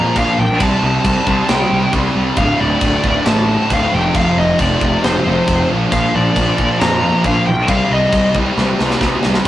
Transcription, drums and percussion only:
0.16 kick medium
0.16 crash medium
0.60 kick loud
0.60 crash medium
1.05 kick loud
1.05 crash medium
1.27 kick medium
1.49 snare loud
1.49 crash medium
1.93 kick medium
1.93 crash medium
2.36 kick loud
2.36 crash medium
2.81 kick loud
2.81 crash medium
3.04 kick loud
3.26 snare loud
3.26 crash medium
3.70 kick medium
3.70 crash medium
4.14 kick loud
4.14 crash medium
4.59 kick loud
4.59 crash medium
4.81 kick medium
5.04 snare loud
5.04 crash medium
5.48 kick medium
5.48 crash medium
5.92 kick loud
5.92 crash medium
6.36 kick loud
6.36 crash medium
6.58 kick medium
6.81 snare loud
6.81 crash medium
7.24 kick medium
7.24 crash medium
7.68 kick loud
7.68 crash medium
8.13 kick loud
8.13 crash medium
8.35 kick medium
8.58 snare medium
8.79 snare medium
8.90 snare medium
9.01 kick medium
9.01 snare loud
9.23 snare loud
9.34 snare loud

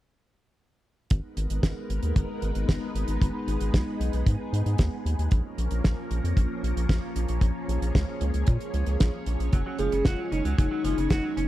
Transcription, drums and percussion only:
1.10 kick loud
1.10 closed hi-hat medium
1.37 closed hi-hat medium
1.50 closed hi-hat medium
1.63 kick loud
1.63 snare loud
1.63 closed hi-hat medium
1.90 closed hi-hat medium
2.03 closed hi-hat medium
2.16 kick loud
2.16 closed hi-hat medium
2.42 closed hi-hat medium
2.55 closed hi-hat medium
2.69 kick loud
2.69 snare loud
2.69 closed hi-hat medium
2.95 closed hi-hat medium
3.08 closed hi-hat medium
3.22 kick loud
3.22 closed hi-hat medium
3.48 closed hi-hat medium
3.60 closed hi-hat medium
3.74 kick loud
3.74 snare loud
3.74 closed hi-hat medium
4.01 closed hi-hat medium
4.13 closed hi-hat medium
4.26 kick loud
4.26 closed hi-hat medium
4.54 closed hi-hat medium
4.66 closed hi-hat medium
4.78 kick loud
4.78 snare loud
4.78 closed hi-hat medium
5.06 closed hi-hat medium
5.19 closed hi-hat medium
5.31 kick loud
5.31 closed hi-hat medium
5.58 closed hi-hat medium
5.71 closed hi-hat medium
5.84 kick loud
5.84 snare loud
5.84 closed hi-hat medium
6.11 closed hi-hat medium
6.25 closed hi-hat medium
6.37 kick loud
6.37 closed hi-hat medium
6.64 closed hi-hat medium
6.77 closed hi-hat medium
6.89 kick loud
6.89 snare loud
6.89 closed hi-hat medium
7.16 closed hi-hat medium
7.28 closed hi-hat medium
7.41 kick loud
7.41 closed hi-hat medium
7.69 closed hi-hat medium
7.82 closed hi-hat medium
7.95 kick loud
7.95 snare loud
7.95 closed hi-hat medium
8.21 closed hi-hat medium
8.34 closed hi-hat medium
8.47 kick loud
8.47 closed hi-hat medium
8.60 closed hi-hat soft
8.74 closed hi-hat medium
8.86 closed hi-hat medium
9.00 kick loud
9.00 snare loud
9.00 closed hi-hat medium
9.26 closed hi-hat medium
9.40 closed hi-hat medium
9.53 kick loud
9.53 closed hi-hat medium
9.78 closed hi-hat medium
9.92 closed hi-hat medium
10.05 kick loud
10.05 snare loud
10.05 closed hi-hat medium
10.32 closed hi-hat medium
10.45 closed hi-hat medium
10.58 kick loud
10.58 closed hi-hat medium
10.85 closed hi-hat medium
10.98 closed hi-hat medium
11.10 kick loud
11.10 snare loud
11.10 closed hi-hat medium
11.37 closed hi-hat medium

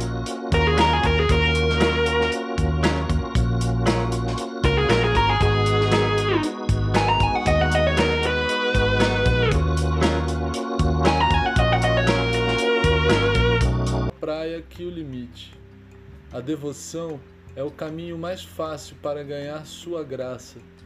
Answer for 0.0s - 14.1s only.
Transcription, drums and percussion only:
0.00 closed hi-hat medium
0.26 closed hi-hat medium
0.52 kick medium
0.52 closed hi-hat medium
0.78 snare medium
0.78 closed hi-hat medium
1.03 kick medium
1.03 closed hi-hat soft
1.29 kick loud
1.29 closed hi-hat medium
1.55 closed hi-hat medium
1.70 snare soft
1.81 snare loud
1.81 closed hi-hat medium
2.06 closed hi-hat medium
2.21 snare soft
2.32 closed hi-hat medium
2.58 kick medium
2.58 closed hi-hat medium
2.84 snare loud
2.84 closed hi-hat medium
3.10 kick medium
3.10 closed hi-hat medium
3.35 kick loud
3.35 closed hi-hat medium
3.61 closed hi-hat medium
3.87 snare loud
3.87 closed hi-hat medium
4.12 closed hi-hat medium
4.27 snare soft
4.38 closed hi-hat medium
4.64 kick medium
4.64 closed hi-hat medium
4.90 snare medium
4.90 closed hi-hat medium
5.15 kick medium
5.15 closed hi-hat soft
5.41 kick medium
5.41 closed hi-hat medium
5.66 closed hi-hat medium
5.81 snare soft
5.92 snare loud
5.92 closed hi-hat medium
6.18 closed hi-hat medium
6.43 closed hi-hat medium
6.69 kick medium
6.69 closed hi-hat medium
6.95 snare medium
6.95 closed hi-hat medium
7.20 kick medium
7.20 closed hi-hat medium
7.46 kick medium
7.46 closed hi-hat medium
7.72 closed hi-hat medium
7.97 snare loud
7.97 closed hi-hat medium
8.23 closed hi-hat medium
8.49 closed hi-hat medium
8.75 kick medium
8.75 closed hi-hat medium
9.00 snare medium
9.00 closed hi-hat medium
9.26 kick loud
9.26 closed hi-hat soft
9.51 kick loud
9.51 closed hi-hat medium
9.77 closed hi-hat medium
10.03 snare loud
10.03 closed hi-hat medium
10.28 closed hi-hat medium
10.54 closed hi-hat medium
10.79 kick medium
10.79 closed hi-hat medium
11.05 snare loud
11.05 closed hi-hat medium
11.31 kick loud
11.31 closed hi-hat soft
11.56 kick loud
11.56 closed hi-hat medium
11.82 closed hi-hat medium
12.07 snare medium
12.07 closed hi-hat medium
12.33 closed hi-hat medium
12.48 snare soft
12.58 closed hi-hat medium
12.84 kick medium
12.84 closed hi-hat medium
13.10 snare medium
13.10 closed hi-hat medium
13.35 kick medium
13.35 closed hi-hat medium
13.61 kick medium
13.61 closed hi-hat medium
13.87 closed hi-hat medium

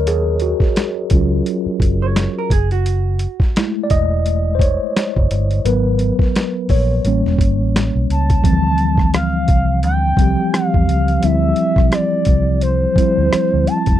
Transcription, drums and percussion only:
0.07 closed hi-hat medium
0.40 closed hi-hat soft
0.60 kick medium
0.60 snare soft
0.76 snare loud
0.76 closed hi-hat medium
1.10 kick loud
1.10 closed hi-hat medium
1.46 closed hi-hat medium
1.80 kick medium
1.80 closed hi-hat medium
2.16 snare medium
2.16 closed hi-hat medium
2.50 kick medium
2.50 closed hi-hat medium
2.71 closed hi-hat soft
2.86 closed hi-hat medium
3.19 closed hi-hat medium
3.40 kick medium
3.40 snare soft
3.56 snare loud
3.56 closed hi-hat medium
3.90 kick medium
3.90 closed hi-hat medium
4.26 closed hi-hat medium
4.59 kick medium
4.59 closed hi-hat medium
4.97 snare loud
4.97 closed hi-hat medium
5.16 kick medium
5.31 closed hi-hat medium
5.51 closed hi-hat soft
5.66 closed hi-hat medium
5.99 closed hi-hat medium
6.19 kick medium
6.19 snare soft
6.36 snare loud
6.36 closed hi-hat medium
6.69 kick medium
6.69 open hi-hat medium
7.05 closed hi-hat medium
7.26 snare soft
7.38 kick medium
7.38 closed hi-hat medium
7.76 snare loud
7.76 closed hi-hat medium
8.10 closed hi-hat medium
8.30 kick medium
8.30 closed hi-hat soft
8.44 kick loud
8.44 closed hi-hat medium
8.78 closed hi-hat medium
8.98 kick medium
8.98 cross-stick soft
9.14 cross-stick loud
9.14 closed hi-hat medium
9.48 kick loud
9.48 closed hi-hat medium
9.83 closed hi-hat medium
10.17 kick medium
10.17 closed hi-hat medium
10.54 cross-stick loud
10.54 closed hi-hat medium
10.74 kick medium
10.89 closed hi-hat medium
11.08 closed hi-hat soft
11.23 closed hi-hat medium
11.56 closed hi-hat soft
11.76 kick loud
11.76 cross-stick soft
11.92 cross-stick loud
11.92 closed hi-hat medium
12.25 kick medium
12.25 closed hi-hat medium
12.61 closed hi-hat medium
12.96 kick medium
12.96 closed hi-hat medium
13.33 cross-stick loud
13.33 closed hi-hat medium
13.67 closed hi-hat medium
13.86 kick medium
13.86 closed hi-hat medium

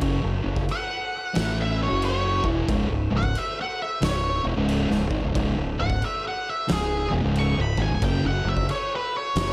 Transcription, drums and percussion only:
0.01 kick loud
0.01 crash medium
0.56 kick medium
0.69 crash medium
1.35 snare loud
1.35 crash medium
2.02 crash medium
2.44 kick medium
2.69 kick loud
2.69 crash medium
3.23 kick medium
3.35 crash medium
4.02 snare loud
4.02 crash medium
4.69 crash medium
4.91 snare soft
5.11 kick medium
5.35 kick loud
5.35 crash medium
5.90 kick medium
6.02 crash medium
6.68 snare loud
6.68 crash medium
7.36 crash medium
7.78 kick medium
8.02 kick loud
8.02 crash medium
8.57 kick medium
8.69 crash medium
9.36 snare loud
9.36 crash medium

